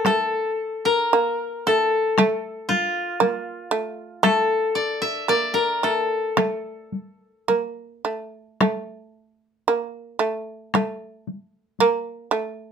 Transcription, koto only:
\new Staff \with { instrumentName = "Koto" } { \time 2/4 \tempo 4 = 56 a'8. bes'8. a'8~ | a'8 f'4 r8 | a'8 d''16 e''16 d''16 bes'16 a'8~ | a'8 r4. |
r2 | r2 | }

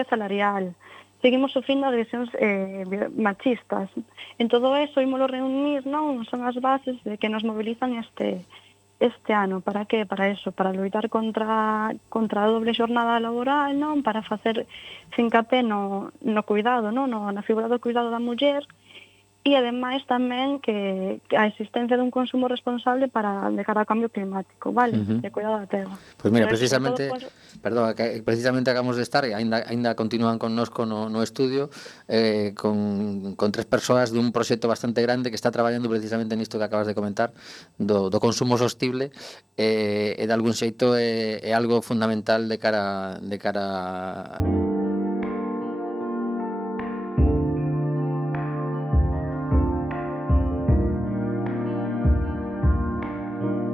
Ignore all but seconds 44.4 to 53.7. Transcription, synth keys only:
\new Staff \with { instrumentName = "Synth keys" } { \time 4/4 \key g \minor \tempo 4 = 77 << { r1 | r2 r8 a''16 g''16 <a' d'' f''>16 <c'' f''>16 d''16 <a' d''>16~ | <a' d''>16 r2. r8. | } \\ { <g bes d' f' g' a'>2 r4. <a c' d' f' g' a'>8~ | <a c' d' f' g' a'>4. r4 <a c' d' f' c''>4 r8 | <bes, g d' ees' f' bes'>2 r4. <bes, g d' ees' f' bes'>8 | } >> }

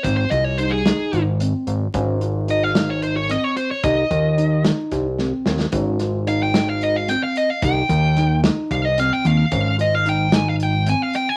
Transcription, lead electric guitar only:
\new Staff \with { instrumentName = "Lead electric guitar" } { \time 7/8 \key des \lydian \tempo 4 = 111 c''16 c''16 ees''16 des''16 c''16 aes'4 r4 r16 | r4 ees''16 f''8 des''16 c''16 des''16 ees''16 des''16 c''16 des''16 | ees''4. r2 | r4 f''16 g''8 f''16 ees''16 f''16 g''16 f''16 ees''16 f''16 |
g''4. r8 f''16 ees''16 f''16 g''16 f''8~ | f''8 ees''16 f''16 g''8 aes''16 f''16 g''8 aes''16 f''16 g''16 aes''16 | }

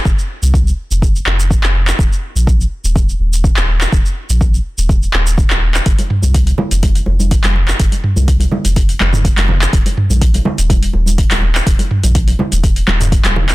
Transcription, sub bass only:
\new Staff \with { instrumentName = "Sub bass" } { \clef bass \time 4/4 \key ees \mixolydian \tempo 4 = 124 f,,16 r8 c,8 r8 f,,8 r16 f,,8 r16 f,,8 r16 | ees,,16 r8 bes,,8 r8 ees,,8 r16 ees,,8 r16 ees,,8 r16 | ees,,16 r8 bes,,8 r8 ees,,8 r16 ees,,8 r16 ees,,8 r16 | f,,16 r8 c,8 r8 f,,8 r16 f,,8 r16 f,,8 r16 |
f,,16 r8 c,8 r8 f,,8 r16 f,,8 r16 f,,8 r16 | ees,,16 r8 bes,,8 r8 ees,,8 r16 ees,,8 r16 ees,,8 r16 | ees,,16 r8 bes,,8 r8 ees,,8 r16 ees,,8 r16 ees,,8 r16 | }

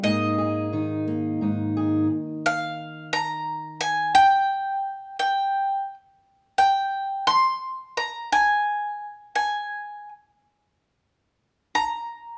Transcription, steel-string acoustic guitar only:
\new Staff \with { instrumentName = "Steel-string acoustic guitar" } { \time 6/8 \key aes \lydian \tempo 4. = 58 << { <bes ees' aes'>8 aes'8 ees'8 bes8 ees'8 aes'8 | r2. | r2. | r2. |
r2. | r2. | } \\ { aes,4 ees4 aes,4 | r2. | r2. | r2. |
r2. | r2. | } >> }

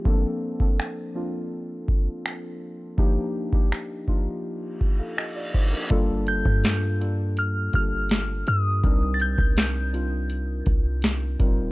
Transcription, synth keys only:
\new Staff \with { instrumentName = "Synth keys" } { \time 4/4 \key g \minor \tempo 4 = 82 << { r1 | r2 r8. <a' f''>16 <g' ees''>16 <f' d''>16 <ees' c''>16 <d' bes'>16~ | <d' bes'>16 r2. r8. | r1 | } \\ { <f bes c' d' a'>8. <f bes c' d' a'>8. <f bes c' d' f'>4.~ <f bes c' d' f'>16 r8. | <f bes d' ees' g'>8. <f bes d' ees' g'>8. <f bes d' ees' f'>4 r4. | <g bes d' f' a'>4~ <g bes d' f' a'>16 r16 <g bes d' f' a'>4 <g bes d' f' g' a'>4~ <g bes d' f' g' a'>16 r16 | <g c' d' ees' bes'>4~ <g c' d' ees' bes'>16 r16 <g c' d' ees' f'>4.~ <g c' d' ees' f'>16 r16 <g c' ees' f' bes'>8 | } >> }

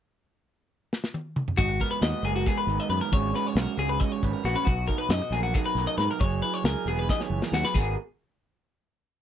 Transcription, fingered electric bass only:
\new Staff \with { instrumentName = "Fingered electric bass" } { \clef bass \time 7/8 \key gis \minor \tempo 4 = 136 r2. r8 | gis,,8 r8 dis,16 r16 fis,,8 r8 gis,,16 r16 fis,16 r16 | gis,,8 r8 b,,16 r16 cis,8 r8 gis,,16 r16 ais,,16 r16 | b,,8 r8 fis,16 r16 ais,,8 r8 b,,16 r16 gis,16 r16 |
fis,,8 r8 cis,16 r16 e,,8 r8 fis,,16 r16 dis,16 r16 | gis,,8 r2. | }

